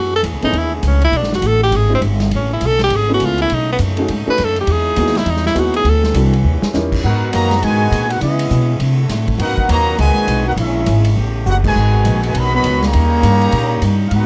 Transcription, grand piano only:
0.42 0.52 A3 medium
0.42 0.53 B3 medium
0.42 0.53 C#4 medium
0.42 0.53 E4 medium
0.42 0.53 G#4 medium
1.89 2.00 G#3 medium
1.89 2.00 C4 medium
1.89 2.00 D4 medium
1.89 2.00 E4 medium
1.89 2.01 G4 medium
3.09 3.47 A3 medium
3.09 3.47 B3 medium
3.09 3.47 C#4 medium
3.09 3.47 E4 medium
3.09 3.48 G#4 medium
3.97 4.07 A3 medium
3.97 4.08 C#4 medium
3.97 4.08 D#4 medium
3.97 4.08 F#4 medium
3.97 4.08 G#4 medium
4.27 4.37 A3 medium
4.27 4.37 C#4 medium
4.27 4.37 D#4 medium
4.27 4.37 F#4 medium
4.27 4.37 G#4 medium
4.97 5.13 B3 medium
4.97 5.13 D#4 medium
4.97 5.14 E4 medium
4.97 5.14 F#4 medium
4.97 5.14 G#4 medium
5.54 5.85 B3 medium
5.54 5.85 D#4 medium
5.54 5.85 E4 medium
5.54 5.85 F#4 medium
5.54 5.85 G#4 medium
6.15 6.31 C4 medium
6.15 6.31 D4 medium
6.15 6.31 E4 medium
6.15 6.32 F#4 medium
6.15 6.32 A4 medium
6.74 7.03 C#4 medium
6.74 7.03 D#4 medium
6.74 7.04 E4 medium
6.74 7.04 G4 medium
6.74 7.04 A#4 medium

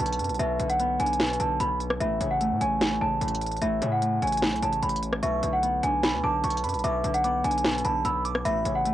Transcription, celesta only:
0.00 0.36 A5 medium
0.39 0.68 E5 loud
0.70 0.98 F#5 medium
1.00 1.38 G#5 medium
1.40 1.58 A5 medium
1.60 1.78 B5 medium
2.01 2.29 E5 loud
2.31 2.59 F#5 medium
2.61 2.99 G#5 medium
3.01 3.58 A5 medium
3.62 3.90 E5 loud
3.92 4.20 F#5 medium
4.22 4.60 G#5 medium
4.62 4.80 A5 medium
4.83 5.00 B5 medium
5.23 5.51 E5 loud
5.53 5.81 F#5 medium
5.83 6.21 G#5 medium
6.24 6.80 A5 medium
6.84 7.12 E5 loud
7.14 7.42 F#5 medium
7.44 7.82 G#5 medium
7.85 8.02 A5 medium
8.05 8.22 B5 medium
8.45 8.73 E5 loud
8.75 8.94 F#5 medium

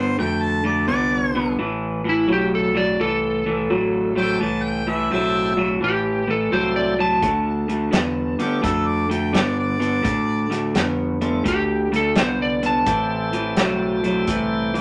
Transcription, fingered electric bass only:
0.00 0.17 G2 medium
0.20 0.88 F2 medium
0.89 1.57 C2 medium
1.60 2.28 A1 medium
2.30 2.98 B1 medium
3.00 3.68 C2 medium
3.71 4.39 A1 medium
4.41 5.09 C2 medium
5.12 5.80 B1 medium
5.82 6.50 A1 medium
6.52 7.20 C2 medium
7.22 7.91 D2 medium
7.93 8.37 E2 medium
8.40 muted fingered electric bass stroke soft
8.64 9.32 F2 medium
9.34 10.03 G2 medium
10.05 10.73 A2 medium
10.75 11.43 F2 medium
11.46 12.14 D2 medium
12.16 12.85 C2 medium
12.87 13.55 A1 medium
13.57 14.26 B1 medium
14.28 14.80 C2 medium

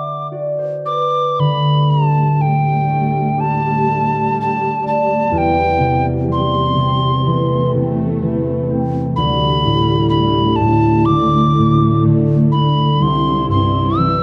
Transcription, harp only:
0.00 1.17 D3 medium
0.00 1.08 A3 soft
0.00 0.44 A4 soft
0.00 0.32 D5 soft
0.00 1.50 E5 soft
0.00 1.13 F#5 soft
0.00 0.20 A5 soft
0.31 2.75 F#4 soft
0.31 2.17 D5 soft
0.58 0.92 C5 soft
0.86 2.91 B4 soft
1.39 5.29 D3 soft
1.91 2.89 A3 soft
2.41 4.60 A4 soft
2.89 3.87 A3 soft
3.38 4.34 G4 soft
3.88 7.21 A3 soft
4.35 6.70 G4 soft
4.82 6.67 D5 soft
5.32 9.22 E2 medium
5.80 6.76 C3 soft
6.28 9.22 G3 soft
6.77 7.73 C3 soft
7.26 7.79 E3 medium
7.74 9.22 C3 medium
8.22 9.22 E3 medium
8.70 11.70 C4 soft
9.18 13.05 D2 medium
9.65 10.60 A2 soft
10.12 13.44 A3 soft
10.61 11.12 A2 medium
11.08 11.61 D3 medium
11.58 12.09 A2 soft
12.05 13.05 D3 soft
12.54 14.22 D4 medium
13.01 14.22 C2 medium
13.48 14.22 G2 soft
13.98 14.22 E3 soft

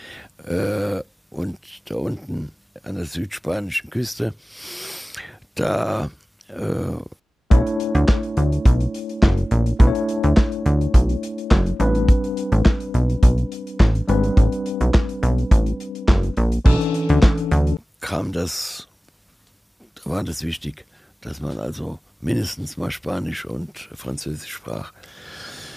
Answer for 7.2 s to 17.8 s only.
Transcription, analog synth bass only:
7.51 7.63 B1 loud
7.95 8.05 D2 loud
8.37 8.59 D2 medium
8.65 8.87 B1 loud
9.23 9.44 F#1 loud
9.51 9.73 A#1 medium
9.80 9.91 B1 loud
10.24 10.34 D2 medium
10.66 10.87 D2 medium
10.94 11.16 B1 medium
11.51 11.73 F#1 loud
11.80 12.13 A1 loud
12.52 12.62 A1 loud
12.94 13.16 B1 medium
13.23 13.44 B1 medium
13.80 14.02 A1 medium
14.09 14.30 G#1 medium
14.37 14.49 A1 medium
14.81 14.91 B1 medium
15.23 15.44 B1 medium
15.51 15.73 A1 medium
16.08 16.30 F#1 loud
16.37 16.59 A#1 medium
16.66 16.77 B1 medium
17.10 17.20 D2 loud
17.51 17.73 D2 medium

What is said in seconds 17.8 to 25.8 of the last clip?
kam das, da war das wichtig, dass man also mindestens mal Spanisch und Französisch sprach.